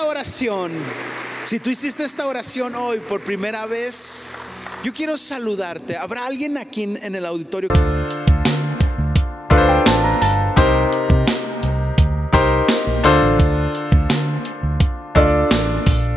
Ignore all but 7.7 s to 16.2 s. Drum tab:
HH |x-x-x-x-x-x-x-o-|x-x-x-x-x-x-x-o-|x-x-x-x-x-x-x-o-|
TB |----x-------x---|----x-------x---|----x-------x---|
SD |----o-------o---|----o-------o---|----o-------o---|
BD |o--o--o-o-o-----|o--o----o-o-----|o--o----o-o---o-|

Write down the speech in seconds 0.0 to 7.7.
oración, si tú hiciste esta oración hoy por primera vez, yo quiero saludarte. ¿Habrá alguien aquí en el auditorio